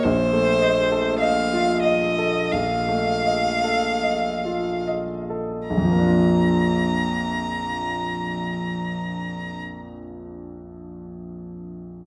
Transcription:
0.04 2.50 A#1 soft
0.04 1.20 C5 medium
0.33 0.79 A3 soft
0.62 1.09 D#5 soft
0.92 1.40 A4 soft
1.20 1.72 D#5 soft
1.20 1.83 F5 medium
1.53 2.05 F4 soft
1.83 2.53 D#5 soft
1.83 2.39 D#5 soft
2.18 2.74 A4 soft
2.52 5.67 A#1 soft
2.52 4.88 F5 soft
2.88 3.49 A3 soft
3.26 3.89 D#5 soft
3.64 4.28 A4 soft
4.03 4.70 D#5 soft
4.45 5.14 F4 soft
4.87 5.55 D#5 soft
5.30 5.70 A4 soft
5.68 9.63 A#1 soft
5.68 9.61 A#5 soft
5.77 9.70 F2 soft
5.84 9.77 F3 soft
5.91 9.84 A#3 soft
5.99 9.91 D4 soft
6.06 9.98 F4 soft

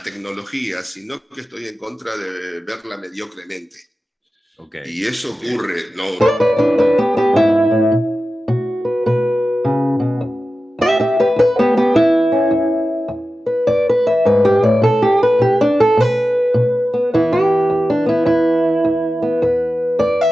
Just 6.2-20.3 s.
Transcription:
6.20 6.73 E2 medium
6.20 6.55 E3 medium
6.20 6.26 B4 medium
6.20 6.39 D5 loud
6.40 6.51 B4 medium
6.40 6.59 D5 loud
6.56 6.97 E3 medium
6.56 6.77 D4 medium
6.56 6.78 B4 medium
6.78 7.31 E2 medium
6.78 6.97 D4 medium
6.78 6.98 B4 medium
6.98 7.16 B3 medium
6.98 7.17 G4 medium
7.17 7.36 B3 medium
7.17 7.36 G4 medium
7.33 7.70 G#2 medium
7.33 7.93 E4 loud
7.71 7.93 A2 medium
7.92 8.45 B2 medium
8.48 9.02 B2 medium
8.48 10.19 F#4 soft
8.85 9.05 B4 medium
9.06 9.60 B2 medium
9.06 10.19 B4 medium
9.64 9.99 C#3 medium
9.99 10.22 B2 medium
10.21 10.75 E2 medium
10.78 11.32 E2 medium
10.78 10.98 G4 medium
10.78 10.99 E5 loud
11.00 11.18 G4 medium
11.00 11.19 E5 medium
11.20 11.27 G4 medium
11.20 11.38 B4 medium
11.36 11.90 E2 medium
11.36 11.58 B4 loud
11.59 11.76 B3 medium
11.59 11.76 G4 medium
11.77 11.95 B3 medium
11.77 11.96 G4 medium
11.95 12.48 E2 medium
11.95 13.10 E4 loud
12.32 12.53 C#4 soft
12.51 13.05 E2 medium
13.08 13.62 E2 medium
13.46 13.89 B4 soft
13.67 14.20 E2 medium
13.67 13.86 D5 loud
13.89 14.07 B4 loud
14.07 14.25 E5 medium
14.25 14.61 G#2 medium
14.25 14.44 B4 medium
14.45 14.63 G4 loud
14.62 14.83 A2 medium
14.62 14.82 D5 medium
14.82 15.35 B2 medium
14.82 15.02 A4 loud
15.02 15.21 G4 loud
15.23 15.41 B4 loud
15.39 15.92 B2 medium
15.39 15.59 G4 medium
15.61 15.79 D4 loud
15.80 16.00 A4 loud
15.97 16.50 B2 medium
15.97 17.13 B4 loud
16.54 17.07 B2 medium
16.94 17.11 B3 soft
17.14 17.66 E2 medium
17.14 20.32 E3 medium
17.14 18.06 B3 soft
17.14 17.32 E4 medium
17.32 17.89 G4 medium
17.70 18.23 E2 medium
17.90 18.08 D4 medium
18.06 19.22 B3 soft
18.06 18.25 E4 medium
18.25 18.79 E2 medium
18.25 19.42 E4 medium
18.85 19.38 E2 medium
19.22 20.32 B3 soft
19.42 19.95 E2 medium
19.42 20.32 B4 soft
19.99 20.32 E2 medium
19.99 20.21 D5 loud
20.21 20.32 E5 medium

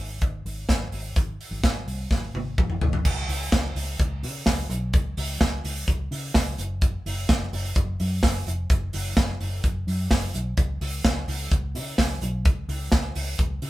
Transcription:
0.00 0.17 G#1 medium
0.21 0.41 G#1 medium
0.21 kick loud
0.21 closed hi-hat medium
0.45 0.65 G#1 medium
0.45 open hi-hat medium
0.69 0.88 G#1 loud
0.69 kick loud
0.69 snare loud
0.69 closed hi-hat medium
0.92 1.12 G#1 loud
0.92 open hi-hat medium
1.16 1.36 G#1 medium
1.16 kick loud
1.16 closed hi-hat medium
1.41 open hi-hat medium
1.51 1.61 G#1 loud
1.63 1.83 G#1 loud
1.63 kick loud
1.63 snare loud
1.63 closed hi-hat medium
1.86 2.06 C2 medium
1.86 open hi-hat medium
2.11 2.30 G#1 loud
2.11 kick loud
2.11 snare medium
2.34 2.54 G#1 medium
2.34 high tom medium
2.58 2.77 G#1 loud
2.58 kick loud
2.58 mid tom medium
2.70 mid tom medium
2.81 3.01 G#1 loud
2.81 floor tom loud
2.93 floor tom medium
3.05 3.24 C#2 medium
3.05 kick loud
3.05 crash loud
3.28 3.48 C#2 medium
3.28 hi-hat pedal medium
3.28 open hi-hat medium
3.52 3.72 C#2 medium
3.52 kick loud
3.52 snare loud
3.52 hi-hat pedal medium
3.52 open hi-hat medium
3.75 3.95 C#2 medium
3.75 hi-hat pedal medium
3.75 open hi-hat medium
3.99 4.25 C#2 loud
3.99 kick loud
3.99 hi-hat pedal medium
3.99 open hi-hat medium
4.23 4.42 C#3 loud
4.23 hi-hat pedal medium
4.23 open hi-hat medium
4.46 4.66 C#2 loud
4.46 kick loud
4.46 snare loud
4.46 hi-hat pedal medium
4.46 open hi-hat medium
4.69 4.94 B1 loud
4.69 hi-hat pedal medium
4.69 open hi-hat medium
4.93 5.13 C#2 loud
4.93 kick loud
4.93 hi-hat pedal medium
4.93 open hi-hat medium
5.17 5.37 C#2 loud
5.17 hi-hat pedal medium
5.17 open hi-hat medium
5.41 5.60 C#2 loud
5.41 kick loud
5.41 snare loud
5.41 hi-hat pedal medium
5.41 open hi-hat medium
5.64 5.84 C#2 medium
5.64 hi-hat pedal medium
5.64 open hi-hat medium
5.88 6.07 C#2 medium
5.88 kick loud
5.88 hi-hat pedal medium
5.88 open hi-hat medium
6.11 6.31 C#3 loud
6.11 hi-hat pedal medium
6.11 open hi-hat medium
6.34 6.54 C#2 loud
6.34 kick loud
6.34 snare loud
6.34 hi-hat pedal medium
6.34 open hi-hat medium
6.58 6.97 F#1 loud
6.58 hi-hat pedal medium
6.58 open hi-hat medium
6.81 kick loud
6.81 hi-hat pedal medium
6.81 open hi-hat medium
7.06 7.25 F#1 loud
7.06 hi-hat pedal medium
7.06 open hi-hat medium
7.29 7.48 F#1 loud
7.29 kick loud
7.29 snare loud
7.29 hi-hat pedal medium
7.29 open hi-hat medium
7.53 7.72 F#1 loud
7.53 hi-hat pedal medium
7.53 open hi-hat medium
7.75 7.95 F#1 medium
7.75 kick loud
7.75 hi-hat pedal medium
7.75 open hi-hat medium
8.00 8.19 F#2 loud
8.00 hi-hat pedal medium
8.00 open hi-hat medium
8.23 8.42 F#1 loud
8.23 kick loud
8.23 snare loud
8.23 hi-hat pedal medium
8.23 open hi-hat medium
8.46 8.66 F1 medium
8.46 hi-hat pedal medium
8.46 open hi-hat medium
8.70 8.89 F#1 loud
8.70 kick loud
8.70 hi-hat pedal medium
8.70 open hi-hat medium
8.93 9.13 F#1 loud
8.93 hi-hat pedal medium
8.93 open hi-hat medium
9.17 9.36 F#1 loud
9.17 kick loud
9.17 snare loud
9.17 hi-hat pedal medium
9.17 open hi-hat medium
9.40 9.60 F#1 medium
9.40 hi-hat pedal medium
9.40 open hi-hat medium
9.64 9.83 F#1 medium
9.64 kick loud
9.64 hi-hat pedal medium
9.64 open hi-hat medium
9.87 10.07 F#2 medium
9.87 hi-hat pedal medium
9.87 open hi-hat medium
10.11 10.30 F#1 medium
10.11 kick loud
10.11 snare loud
10.11 hi-hat pedal medium
10.11 open hi-hat medium
10.34 10.54 B1 medium
10.34 hi-hat pedal medium
10.34 open hi-hat medium
10.57 10.77 C#2 loud
10.57 kick loud
10.57 hi-hat pedal medium
10.57 open hi-hat medium
10.81 11.01 C#2 medium
10.81 hi-hat pedal medium
10.81 open hi-hat medium
11.04 11.24 C#2 loud
11.04 kick loud
11.04 snare loud
11.04 hi-hat pedal medium
11.04 open hi-hat medium
11.28 11.47 C#2 loud
11.28 hi-hat pedal medium
11.28 open hi-hat medium
11.51 11.76 C#2 loud
11.51 kick loud
11.51 hi-hat pedal medium
11.51 open hi-hat medium
11.75 11.94 C#3 loud
11.75 hi-hat pedal medium
11.75 open hi-hat medium
11.98 12.18 C#2 loud
11.98 kick loud
11.98 snare loud
11.98 hi-hat pedal medium
11.98 open hi-hat medium
12.21 12.45 B1 loud
12.21 hi-hat pedal medium
12.21 open hi-hat medium
12.45 12.65 C#2 loud
12.45 kick loud
12.45 hi-hat pedal medium
12.45 open hi-hat medium
12.68 12.88 C#2 loud
12.68 hi-hat pedal medium
12.68 open hi-hat medium
12.92 13.12 C#2 loud
12.92 kick loud
12.92 snare loud
12.92 hi-hat pedal medium
12.92 open hi-hat medium
13.15 13.35 C#2 medium
13.15 hi-hat pedal medium
13.15 open hi-hat medium
13.38 13.58 C#2 medium
13.38 kick loud
13.38 hi-hat pedal medium
13.38 open hi-hat medium
13.62 13.69 C#3 medium
13.62 hi-hat pedal medium
13.62 open hi-hat medium

